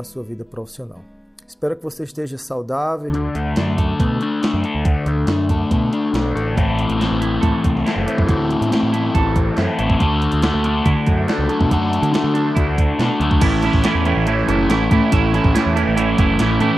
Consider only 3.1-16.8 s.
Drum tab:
CC |----------------|----------------|----------------|----------------|
HH |x-x-x-x-x-x-x-x-|x-x-x-x-x-x-x-x-|x-xxx-x-x-x-x-x-|x-xxx-x-x-x-x-x-|
SD |----o-------o---|----o-------o---|----o------oo---|----o-------o---|
BD |------o-o-------|o-----o-o-------|o-------o-o----o|o-------o-o----o|

CC |----------------|----------------|x---------------|----------------|
HH |x-xxx-x-x-x-x-x-|x-xxx-x-x-x-x-x-|x-x-x-x-x-x-x-x-|x-x-x-x-x-x-x-x-|
SD |----o-------o---|----o-------o---|----o----o--o---|----o-------o---|
BD |o-------o-o----o|o-------o-o----o|o--o----------o-|o--o------o-----|